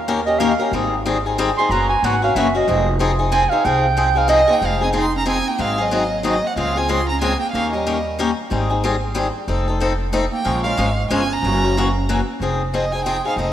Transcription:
Already playing: D#2
0.08 D#3 A#3 C#4 G4 A#4
0.26 C#4 G4 A#4 D#5
0.39 D#3 A#3 C#4 G4 A#4 F5
0.59 C#4 G4 A#4
0.72 G#1 D#3 G3 C4 D#4 G#4
1.06 D#3 G3 C4 D#4 G#4
1.26 C4 D#4 G#4
1.38 D#3 G3 C4 D#4 G#4
1.58 C4 D#4 G#4 C6
1.69 F#1 C#3 E3 A#3 C#4 F#4 A#5
1.89 G#5
2.02 G#1 C#3 E3 A#3 C#4 F#4 F#5
2.22 A#3 C#4 F#4 F5
2.35 F#1 C#3 E3 A#3 C#4 F#4 E5
2.55 A#3 C#4 F#4 D#5
2.67 F1 F3 C4 D#4 G#4
2.99 F3 C4 D#4 G#4
3.19 C4 D#4 G#4
3.32 F3 C4 D#4 G#4 G#5
3.49 C4 D#4 G#4 F5
3.65 C2 F3 C4 D#4 G#4 G5
3.97 F3 C4 D#4 G#4
4.15 C4 D#4 G#4 F5
4.28 F3 C4 D#4 G#4 D#5
4.34 D#5
4.47 A#3 C4 D#4 G#4
4.53 G5
4.61 F1 F3 G#3 C4 D#4 G#4
4.66 F5
4.81 C4 D#4 G#4 G#5
4.93 F3 C4 D#4 G#4
4.97 D#4 C6
5.15 C#4 A#5
5.26 F3 C4 D#4 G#4
5.30 G#5
5.48 A#3 G5
5.58 G#1 D#3 F#3 G#3 C4 D#4 G#4 F5
5.78 F#3 C4 D#4 G#4 D#5
5.91 D#3 F#3 C4 D#4 G#4
6.23 D#3 F#3 C4 D#4 G#4 D#5
6.43 A#3 F#5
6.55 C#2 C#3 G#3 C4 F4 G#4 F5
6.75 C4 F4 G#4 G#5
6.89 C#3 G#3 C4 F4 G#4 C6
7.09 C#4 A#5
7.21 C#3 G#3 C4 F4 G#4 G#5
7.39 A#3 G5
7.52 D#2 D#3 A#3 C#4 G4 A#4 F5
7.72 G3 C#4 G4 A#4 D#5
7.87 D#3 A#3 C#4 G4 A#4
8.19 D#3 A#3 C#4 G4 A#4
8.50 G#1 D#3 G3 C4 D#4 G#4
8.70 C4 D#4 G#4
8.84 D#3 G3 C4 D#4 G#4
9.14 D#3 G3 C4 D#4 G#4
9.48 F1 F3 C4 D#4 A4
9.68 C4 D#4 A4
9.80 F3 C4 D#4 A4
10.12 F3 A3 C4 D#4 A4 D#5
10.32 A#3 G5
10.45 A#1 F3 G#3 C#4 F4 A#4
10.63 G#3 C#4 F4 A#4 F5
10.77 G#1 F3 G#3 C#4 F4 A#4
11.10 G1 F3 G#3 C#4 F4 A#4 G#5
11.30 C#4 A#5
11.42 F#1 C#3 E3 A#3 C#4 F#4
11.64 A#3 C#4 F#4
11.77 C#3 E3 A#3 C#4 F#4
12.09 C#3 E3 A#3 C#4 F#4
12.40 F1 F3 C4 D#4 G#4
12.73 F3 C4 D#4 G#4 D#5
12.92 C4 D#4 G#4 G#5
13.05 F3 C4 D#4 G#4 G5
13.25 C4 D#4 G#4 F5
13.36 F1 F3 C4 D#4 A4 D#5

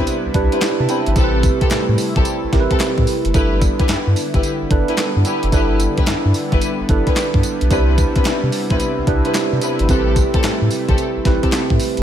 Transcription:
Already playing: C3 G3 B3 C4 D4 E4 G4 B4
0.07 closed hi-hat, tambourine
0.26 C2
0.34 C2 D4 E4 G4 B4, kick, closed hi-hat
0.51 C4 E4 B4, closed hi-hat
0.61 B4 E5, snare, clap, closed hi-hat, tambourine
0.80 C3 E5 A5
0.88 C4 E4 B4 D5 G5, closed hi-hat, tambourine
1.06 G#1 B4 E5, closed hi-hat
1.15 A1 G3 A3 C4 E4 G4 A4, kick, closed hi-hat, tambourine
1.24 B4
1.43 kick, closed hi-hat, tambourine
1.61 C4 G4 A4, kick, closed hi-hat
1.70 A2, snare, clap, closed hi-hat, tambourine
1.89 A2
1.98 open hi-hat, tambourine
2.15 A1 C4 G4 A4, kick, closed hi-hat
2.25 closed hi-hat, tambourine
2.43 A1
2.53 A1 C4 E4 G4 A#4, kick, snare, closed hi-hat
2.60 B4
2.70 C4 G4 A4, kick, closed hi-hat
2.79 snare, clap, closed hi-hat, tambourine
2.98 A2, kick
3.07 open hi-hat, tambourine
3.25 F#1, closed hi-hat
3.34 G1 D3 G3 B3 D4 E4 G4 A4 B4, kick, closed hi-hat, tambourine
3.62 kick, closed hi-hat, tambourine
3.79 E4 G4 B4, kick, closed hi-hat
3.88 G2, snare, clap, closed hi-hat, tambourine
4.07 G2
4.16 open hi-hat, tambourine
4.34 G1 E4 G4 B4, kick, closed hi-hat
4.43 closed hi-hat, tambourine
4.62 G1
4.70 G1 D4 E4 A4 B4, kick, closed hi-hat
4.88 E4 G4 B4, closed hi-hat
4.97 snare, clap, closed hi-hat, tambourine
5.16 G2
5.25 E4 G4 B4, closed hi-hat, tambourine
5.43 F#1, closed hi-hat
5.52 G1 D4 E4 G4 A4 B4, kick, closed hi-hat, tambourine
5.80 closed hi-hat, tambourine
5.97 E4 G4 B4, kick, closed hi-hat
6.06 G2, snare, clap, closed hi-hat, tambourine
6.25 G2
6.34 open hi-hat, tambourine
6.52 G1 E4 G4 B4, kick, closed hi-hat
6.61 closed hi-hat, tambourine
6.80 G1
6.89 G1 D4 E4 A4 B4, kick, closed hi-hat
7.06 E4 G4 B4, kick, closed hi-hat
7.16 snare, clap, closed hi-hat, tambourine
7.34 G2, kick
7.43 closed hi-hat, tambourine
7.61 B1, closed hi-hat
7.70 C2 C3 C4 D4 E4 G4 B4, kick, closed hi-hat, tambourine
7.98 kick, closed hi-hat, tambourine
8.16 C4 E4 B4, kick, closed hi-hat
8.25 C3, snare, clap, closed hi-hat, tambourine
8.43 C3
8.52 open hi-hat, tambourine
8.70 C2 C4 E4 B4, kick, closed hi-hat
8.79 closed hi-hat, tambourine
8.98 C2
9.07 C2 D4 E4 G4 B4, kick, closed hi-hat
9.25 C4 E4 B4, closed hi-hat
9.34 snare, clap, closed hi-hat, tambourine
9.53 C3
9.61 C4 E4 B4, closed hi-hat, tambourine
9.79 G#1, closed hi-hat
9.88 A1 A3 C4 E4 G4 A4 B4, kick, closed hi-hat, tambourine
10.16 kick, closed hi-hat, tambourine
10.34 C4 G4 A4, kick, closed hi-hat
10.43 A2, snare, clap, closed hi-hat, tambourine
10.62 A2
10.71 open hi-hat, tambourine
10.88 A1 C4 G4 A4, kick, closed hi-hat
10.98 closed hi-hat, tambourine
11.16 A1
11.25 A1 C4 E4 G4 B4, kick, snare, closed hi-hat
11.42 C4 G4 A4, kick, closed hi-hat
11.52 snare, clap, closed hi-hat, tambourine
11.70 A2, kick
11.80 open hi-hat, tambourine
11.97 F#1, closed hi-hat

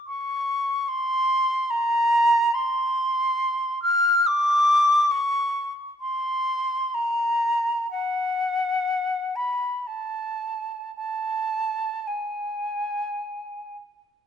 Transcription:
0.07 C#6
0.88 C6
1.70 A#5
2.54 C6
3.82 F6
4.26 D6
5.11 C#6
6.00 C6
6.94 A#5
7.91 F#5
9.35 B5
9.86 A5
10.96 A5
12.07 G#5

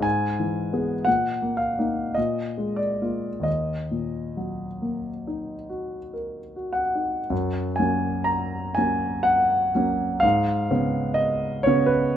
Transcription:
0.00 G#2 G#5
0.40 E3
0.73 B3 G#4
1.05 A#2 F#5
1.42 A#3
1.57 F5
1.79 A#3 D#4
2.14 A#2 D#5
2.58 G#3
2.76 D5
3.02 A#3 F4
3.40 D#2 D#5
3.91 A#2
4.37 F#3
4.82 A#3
5.27 D#4
5.69 F#4
6.13 A#4
6.56 F#4
6.73 F#5
6.95 D#4
7.30 F#2
7.76 F#3 A#3 C#4 G#5
8.24 A#5
8.75 F#3 A#3 C#4 G#5
9.23 F#5
9.75 F#3 A#3 C#4
10.20 G#2 F5
10.70 C#3 B3 C#4
11.14 D#5
11.63 C#3 B3 C#4 C#5
11.86 B4

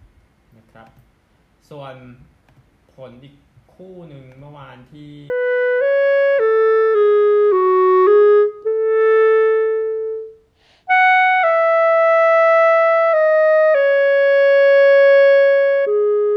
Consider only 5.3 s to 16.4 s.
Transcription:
Already playing: B4
5.81 C#5
6.39 A4
6.95 G#4
7.52 F#4
8.07 G#4
8.66 A4
10.90 F#5
11.43 E5
13.14 D#5
13.75 C#5
15.87 G#4

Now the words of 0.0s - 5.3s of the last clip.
นะครับส่วนผลอีกคู่หนึ่งเมื่อวานที่